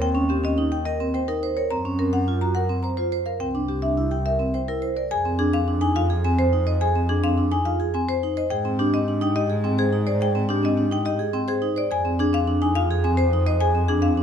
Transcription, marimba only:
0.02 0.20 G5 loud
0.30 0.48 G4 medium
0.45 0.63 D#5 loud
0.72 0.91 G5 medium
0.85 1.05 D#5 medium
1.14 1.33 G5 medium
1.28 1.47 A#4 medium
1.57 1.76 C#5 medium
1.71 1.90 A#5 medium
1.99 2.18 A#4 medium
2.13 2.32 F#5 medium
2.41 2.60 A#5 medium
2.55 2.74 F#5 medium
2.83 3.02 A#5 medium
2.97 3.17 C5 medium
3.26 3.45 F5 medium
3.40 3.59 G5 medium
3.69 3.88 G4 medium
3.82 4.02 E5 medium
4.12 4.30 G5 medium
4.26 4.44 E5 medium
4.54 4.73 G5 medium
4.68 4.87 A#4 medium
4.97 5.15 D5 medium
5.11 5.30 G#5 loud
5.39 5.58 G#4 medium
5.54 5.72 F5 loud
5.81 6.00 G#5 medium
5.96 6.14 F5 loud
6.24 6.43 G#5 medium
6.39 6.57 C5 loud
6.67 6.85 D#5 medium
6.81 6.99 G#5 loud
7.09 7.28 G#4 medium
7.24 7.42 F5 loud
7.52 7.70 G#5 medium
7.65 7.84 F5 loud
7.94 8.12 G#5 medium
8.09 8.27 C5 loud
8.37 8.55 D#5 medium
8.50 8.69 G5 loud
8.79 8.97 G4 medium
8.94 9.12 D#5 loud
9.22 9.40 G5 medium
9.36 9.54 D#5 loud
9.65 9.83 G5 medium
9.79 9.97 G#4 loud
10.07 10.25 D5 medium
10.22 10.39 G5 loud
10.50 10.68 G4 medium
10.65 10.82 D#5 loud
10.92 11.10 G5 medium
11.06 11.24 D#5 loud
11.34 11.52 G5 medium
11.48 11.66 G#4 loud
11.78 11.95 D5 medium
11.92 12.09 G#5 loud
12.20 12.38 G#4 medium
12.34 12.52 F5 loud
12.62 12.80 G#5 medium
12.75 12.94 F5 loud
13.04 13.22 G#5 medium
13.17 13.36 C5 loud
13.46 13.65 D#5 medium
13.61 13.79 G#5 loud
13.88 14.07 G#4 medium
14.02 14.21 F5 loud

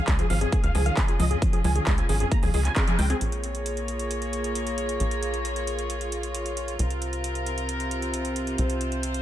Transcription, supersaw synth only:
0.08 0.15 G#4 medium
0.19 0.26 G#4 medium
0.30 0.37 F5 medium
0.41 0.48 G#4 medium
0.52 0.59 G#4 medium
0.64 0.71 F5 medium
0.75 0.82 G#4 medium
0.86 0.93 F5 medium
0.97 1.04 G#4 medium
1.08 1.15 G#4 medium
1.19 1.27 D#5 medium
1.31 1.38 G#4 medium
1.53 1.60 G#4 medium
1.64 1.71 G#5 medium
1.75 1.83 G#4 medium
1.87 1.94 G#4 medium
1.98 2.05 G#5 medium
2.09 2.16 G#4 medium
2.20 2.27 G#4 medium
2.32 2.39 A#5 loud
2.43 2.50 G#4 medium
2.54 2.61 G#4 medium
2.65 2.72 G#5 loud
2.76 2.83 G#4 medium
2.88 2.95 G#4 medium
2.99 3.06 G5 medium
3.10 3.17 G#4 medium

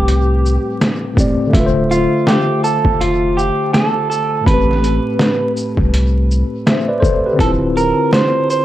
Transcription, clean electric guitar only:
0.00 0.77 G4 medium
1.91 2.28 F4 medium
2.27 2.63 G4 medium
2.64 3.01 A4 medium
3.01 3.38 F4 medium
3.37 3.73 G4 medium
3.73 4.09 A4 loud
4.10 4.46 A4 medium
4.46 5.52 B4 loud
7.41 7.50 A4 medium
7.77 8.13 A#4 medium
8.13 8.49 C5 loud
8.50 8.64 C5 medium

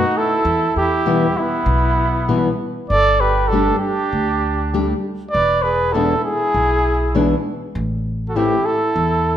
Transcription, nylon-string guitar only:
1.06 1.25 E2 medium
1.06 1.25 B2 medium
1.06 1.25 E3 medium
1.06 1.25 G3 medium
1.06 1.25 B3 medium
1.06 1.25 E4 medium
2.28 2.48 E2 medium
2.28 2.48 B2 medium
2.28 2.48 E3 medium
2.28 2.48 G3 medium
2.28 2.48 B3 medium
2.28 2.48 E4 medium
3.52 3.71 G3 medium
3.52 3.71 A3 medium
3.52 3.71 D4 medium
3.52 3.71 G4 medium
4.74 4.92 G3 medium
4.74 4.92 A3 medium
4.74 4.93 D4 medium
4.74 4.93 G4 medium
5.94 6.13 E2 medium
5.94 6.13 B2 medium
5.94 6.13 E3 medium
5.94 6.13 G#3 medium
5.94 6.13 D4 medium
5.94 6.14 E4 medium
7.15 7.33 E2 medium
7.15 7.33 B2 medium
7.15 7.33 E3 medium
7.15 7.34 G#3 medium
7.15 7.34 D4 medium
7.15 7.34 E4 medium
8.36 8.54 A2 medium
8.36 8.54 E3 medium
8.36 8.55 A3 medium
8.36 8.55 C4 medium
8.36 8.55 E4 medium

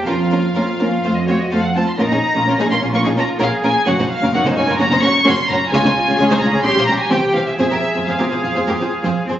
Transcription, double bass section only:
0.07 0.50 F2 medium
0.55 0.98 F2 medium
1.04 1.46 F2 medium
1.51 1.94 F2 medium
1.99 2.04 A#1 medium
2.11 2.16 A#1 soft
2.35 2.40 A#1 medium
2.47 2.51 A#1 medium
2.58 2.63 A#1 soft
2.70 2.75 A#1 medium
2.82 2.87 A#1 soft
2.94 2.98 A#1 medium
3.06 3.11 A#1 soft
3.17 3.22 A#1 soft
3.40 3.45 A#1 medium
3.64 3.69 A#1 soft
3.87 3.92 F#1 medium
3.99 4.04 F#1 medium
4.22 4.27 F#1 medium
4.33 4.38 F#1 medium
4.44 4.49 F#1 medium
4.56 4.61 F#1 medium
4.67 4.72 F#1 medium
4.79 4.84 F#1 medium
4.91 4.96 F#1 medium
5.02 5.07 F#1 medium
5.26 5.31 F#1 medium
5.49 5.54 F#1 medium
5.72 5.77 C#2 loud
5.83 5.88 C#2 medium
6.07 6.11 C#2 medium
6.18 6.23 C#2 medium
6.30 6.34 C#2 medium
6.41 6.45 C#2 medium
6.53 6.57 C#2 medium
6.64 6.68 A#1 loud
6.75 6.80 A#1 medium
6.88 6.92 A#1 medium
7.11 7.16 C2 medium
7.34 7.39 C2 medium
7.59 7.63 F2 medium
7.71 7.75 F2 medium
7.95 8.00 F2 soft
8.07 8.12 F2 medium
8.19 8.24 F2 soft
8.31 8.36 F2 medium
8.43 8.48 F2 soft
8.55 8.60 F2 medium
8.68 8.72 F2 soft
8.80 8.85 F2 soft
9.04 9.08 F2 medium
9.28 9.33 F2 soft

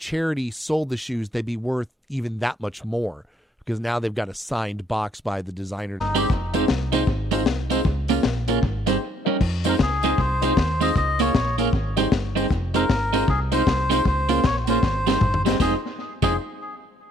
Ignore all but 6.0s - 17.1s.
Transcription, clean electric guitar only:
6.15 6.25 G3 medium
6.15 6.25 C4 medium
6.15 6.25 D#4 medium
6.54 6.64 G#3 medium
6.54 6.64 C4 medium
6.54 6.64 D#4 loud
6.92 7.02 G#3 medium
6.92 7.03 C4 loud
6.92 7.03 D#4 loud
7.31 7.41 G#3 medium
7.31 7.42 C4 medium
7.31 7.42 D#4 medium
7.70 7.80 G#3 medium
7.70 7.80 C4 medium
7.70 7.81 D#4 medium
8.10 8.19 A#3 medium
8.10 8.19 C#4 medium
8.10 8.20 F4 loud
8.49 8.58 A#3 medium
8.49 8.58 C#4 medium
8.49 8.59 F4 medium
8.87 8.96 G3 loud
8.87 8.97 C4 medium
8.87 8.97 D#4 medium
9.26 9.36 G3 medium
9.26 9.36 C#4 medium
9.26 9.36 D#4 medium
9.65 9.74 G#3 medium
9.65 9.75 C4 medium
9.65 9.75 D#4 loud
10.04 10.13 G#3 medium
10.04 10.13 C4 medium
10.04 10.14 D#4 medium
10.19 muted clean electric guitar stroke soft
10.43 10.52 G#3 medium
10.43 10.52 C4 medium
10.43 10.52 D#4 medium
10.81 10.90 G#3 medium
10.81 10.91 C4 medium
10.81 10.91 D#4 medium
11.20 11.29 A#3 medium
11.20 11.30 C#4 medium
11.20 11.30 F4 medium
11.58 11.68 A#3 medium
11.58 11.68 C#4 medium
11.58 11.68 F4 loud
11.97 12.07 G3 medium
11.97 12.07 C4 medium
11.97 12.07 D#4 loud
12.36 12.45 G3 medium
12.36 12.46 C4 medium
12.36 12.46 D#4 medium
12.74 12.84 G#3 medium
12.74 12.84 C4 medium
12.74 12.84 D#4 loud
13.13 13.23 G#3 medium
13.13 13.23 C4 medium
13.13 13.23 D#4 loud
13.28 muted clean electric guitar stroke soft
13.52 13.61 G#3 medium
13.52 13.62 C4 medium
13.52 13.62 D#4 medium
13.90 14.00 G#3 medium
13.90 14.00 C4 medium
13.90 14.00 D#4 medium
14.29 14.39 A#3 medium
14.29 14.39 C#4 medium
14.29 14.39 F4 medium
14.68 14.77 A#3 medium
14.68 14.78 C#4 medium
14.68 14.78 F4 medium
15.07 15.16 G3 medium
15.07 15.17 C4 medium
15.07 15.17 D#4 loud
15.45 15.55 G3 medium
15.45 15.55 C4 medium
15.45 15.56 D#4 medium
15.60 15.74 G#3 medium
15.60 15.75 C4 medium
15.60 15.75 D#4 medium
16.23 16.31 G#3 medium
16.23 16.32 C4 medium
16.23 16.32 D#4 medium

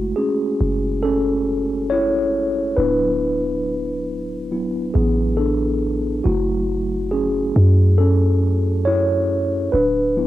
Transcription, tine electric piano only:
0.00 0.56 G#3 medium
0.00 0.13 A3 medium
0.00 0.57 E4 medium
0.00 0.13 F#4 medium
0.16 1.00 C#4 medium
0.16 1.06 G#4 medium
1.03 1.87 C#4 medium
1.03 1.93 A4 medium
1.90 2.74 E4 medium
1.90 2.80 C#5 loud
2.77 3.35 F#3 medium
2.77 3.36 B3 soft
2.77 4.48 D4 medium
2.77 3.36 E4 medium
2.77 4.47 B4 medium
4.51 4.91 F#3 soft
4.51 4.91 B3 soft
4.51 4.91 E4 medium
4.94 5.36 B3 medium
4.94 5.35 G#4 medium
5.37 6.22 D4 medium
5.37 6.27 A4 medium
6.24 9.69 F#3 medium
6.24 7.09 A3 medium
6.24 8.86 E4 medium
6.24 7.14 F#4 medium
7.11 7.96 C#4 medium
7.11 7.95 G#4 medium
7.98 8.83 C#4 medium
7.98 8.88 A4 medium
8.85 9.70 E4 medium
8.85 9.75 C#5 loud
9.72 10.27 D4 medium
9.72 10.27 B4 medium
10.17 10.27 F#3 medium
10.17 10.27 B3 soft
10.17 10.27 E4 medium

